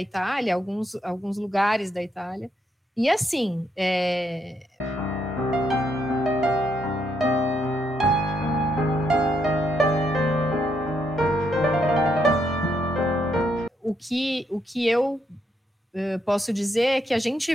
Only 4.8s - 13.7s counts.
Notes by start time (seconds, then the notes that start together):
Already playing: C2 D#5
4.98 G2
5.37 C3 C4 G4
5.53 F5
5.70 C3 C4 G4 G5
6.10 C3
6.26 D#5
6.43 C3 C4 G4 F5
6.83 G2
7.21 C3 C4 G4 D#5
7.63 C3
8.00 G#1 G#5
8.40 D#2
8.76 D#3 C4 G#4
9.10 D#3 C4 G#4 F5
9.44 D#3 D#5
9.80 D#3 C4 G#4 D5
10.15 D#2 C5
10.51 D#3 C4 G#4
10.86 D#3
11.18 G1 A#4
11.52 D#3 C5
11.64 D5
11.73 F5
11.82 D#5
11.89 A#3 D#4 F5
11.96 G5
12.06 F5
12.16 D#5
12.25 F1 D5
12.63 F3
12.96 G#3 C4 C5
13.33 A#1 A#4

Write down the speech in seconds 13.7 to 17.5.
o, que, o que eu uh, posso dizer que a gente